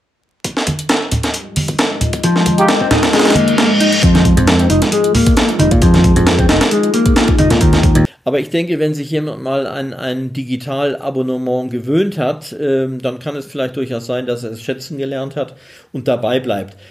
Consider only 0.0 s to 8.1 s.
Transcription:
0.44 G#3 F4 G4 D#5, kick, closed hi-hat
0.57 snare
0.67 kick, closed hi-hat, high conga
0.79 closed hi-hat
0.89 snare, closed hi-hat
1.11 closed hi-hat, low conga
1.23 snare, closed hi-hat
1.34 closed hi-hat
1.56 closed hi-hat, open hi-hat, high conga
1.68 kick, closed hi-hat
1.79 snare, closed hi-hat
2.01 closed hi-hat, low conga
2.13 kick, closed hi-hat
2.23 F3 G#4, kick, closed hi-hat
2.36 snare
2.46 kick, closed hi-hat, high conga
2.58 G#3 D#4 F4 G4, closed hi-hat
2.68 snare, closed hi-hat
2.80 C4, kick
2.91 D#4, snare, closed hi-hat, low conga
3.03 snare, closed hi-hat
3.13 G#3, snare, closed hi-hat, reverse cymbal
3.19 snare, closed hi-hat
3.25 snare, closed hi-hat
3.30 snare, closed hi-hat
3.35 A#3, closed hi-hat, high conga
3.48 closed hi-hat
3.58 A#3, snare, closed hi-hat
3.80 D#4, closed hi-hat
3.92 closed hi-hat
4.03 F2 F3 D#4 F4 G#4, kick, closed hi-hat
4.15 snare, closed hi-hat, high conga
4.25 kick, closed hi-hat
4.37 F2, closed hi-hat, low conga
4.47 snare, closed hi-hat
4.59 C4, closed hi-hat
4.70 F1 D#4, closed hi-hat
4.82 snare, closed hi-hat
4.92 G#3, closed hi-hat
5.04 closed hi-hat
5.14 A#3, open hi-hat, low conga
5.26 kick, closed hi-hat
5.37 A#3, snare, closed hi-hat
5.49 closed hi-hat
5.59 F1 D#4, closed hi-hat, high conga
5.71 A#2, kick, closed hi-hat
5.82 F2 F3, kick, closed hi-hat
5.94 snare, closed hi-hat, high conga
6.04 kick, closed hi-hat
6.16 F2, closed hi-hat, low conga
6.27 snare, closed hi-hat
6.39 C4, kick, closed hi-hat
6.49 F1 D#4, snare, closed hi-hat
6.61 snare, closed hi-hat
6.71 G#3, closed hi-hat
6.83 closed hi-hat
6.94 A#3, closed hi-hat
7.06 kick, closed hi-hat
7.16 A#3, snare, closed hi-hat
7.28 kick, closed hi-hat
7.38 F1 D#4, closed hi-hat, high conga
7.50 A#2, snare, closed hi-hat, low conga
7.61 D#2 D#3 F#3 C#5, kick, closed hi-hat
7.73 snare, closed hi-hat, high conga
7.83 kick, closed hi-hat
7.95 D#2, closed hi-hat, low conga

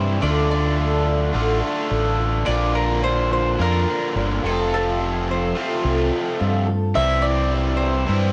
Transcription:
Already playing: G2 C3 E3 G3 C4 E4 G4 C5 D5
0.20 D2 D3 A3 D4 F4 A4 D5
0.51 D4 F4 D5
0.77 D3 A3 D4 F4 A4
1.04 D4 F4 A4
1.33 A1 D3 A3 D4 F4 A4
1.61 F4 A4
1.65 D4
1.88 A1 D3 A3 D4 F4 A4
2.17 D4 F4 A4
2.46 A#1 A#2 D3 A#3 C4 D4 F4 D5
2.74 C4 D4 F4 A#4
3.01 A#2 A#3 C4 D4 F4 C5
3.31 C4 D4 F4 C5
3.58 F2 A#2 D3 A#3 D4 A#4
3.62 C4 F4
3.88 C4 D4 F4
4.15 G1 A#2 A#3 C4 D4 F4
4.43 F1 F2 C3 F3 A3 C4 F4 A4
4.72 F2 F3 A3 C4 F4 A4
5.00 A3 C4 F4 A4
5.27 F2 F3 A3 C4 F4 A4
5.31 C5
5.55 F2 C3 F3 A3 C4 F4 A4
5.83 C2 A3 C4 F4
5.87 A4
6.11 A3 C4 F4 A4
6.39 F2 G2 F3 A3 C4 F4 A4
6.66 A3 C4 F4 A4
6.95 C2 C3 E3 G3 C4 E4 G4 D5 E5
7.22 G4 D5
7.26 E4
7.51 C4 E4 G4 D5
7.77 G4 C5 D5
7.82 E4
8.06 G2 C3 E3 G3 C4 E4 G4 D5

